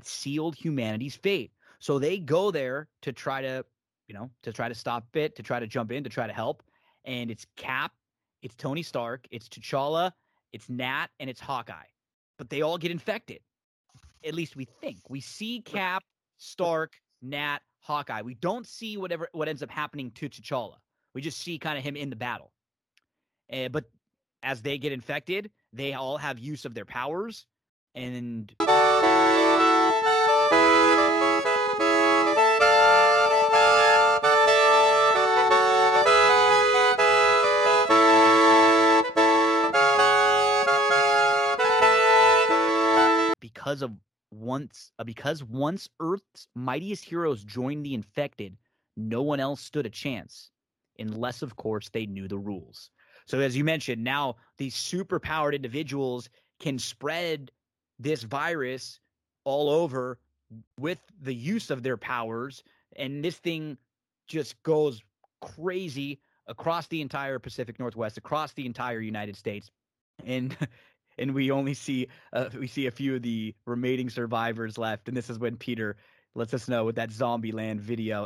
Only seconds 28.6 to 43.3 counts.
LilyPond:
\new Staff \with { instrumentName = "Bandoneon" } { \time 4/4 \key a \major \tempo 4 = 130 << { d''8. cis''8. d''8 e''4 fis''8 d''8 | b'4 d''8 cis''8 e''8 b'16 cis''4 d''16 | e''8 f''4. e''8 gis''4 r8 | fis''8 e''4. d''8 b'16 cis''4 d''16 |
e''8 fis''8 gis''8 fis''8 e''4 d''8 e''8 | cis''2~ cis''8 b'16 cis''4 d''16 | eis''8 fis''4. eis''8 gis''4 r8 | fis''32 gis''32 fis''16 e''4. cis''4 fis''8 e''8 | } \\ { <fis' a'>8. <e' fis'>4~ <e' fis'>16 a'2 | <e' gis'>2 <gis' b'>8. <e' gis'>4~ <e' gis'>16 | a'8 <a' d''>4. a'8 <d'' f''>4. | <a' d''>8 a'4. <fis' a'>8. <fis' a'>4~ <fis' a'>16 |
<gis' b'>2 <gis' b'>2 | <e' a'>2~ <e' a'>8 r16 <e' a'>4~ <e' a'>16 | <gis' cis''>8 cis''4. <gis' cis''>8 <cis'' eis''>4. | <a' b'>8 <a' b'>4. <e' a'>2 | } >> }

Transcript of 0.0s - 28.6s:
sealed humanity's fate. So they go there to try to, you know, to try to stop it, to try to jump in, to try to help. And it's Cap, it's Tony Stark, it's T'Challa, it's Nat, and it's Hawkeye. But they all get infected. At least we think. We see Cap, Stark, Nat, Hawkeye. We don't see whatever what ends up happening to T'Challa. We just see kind of him in the battle. Uh, but as they get infected, they all have use of their powers, and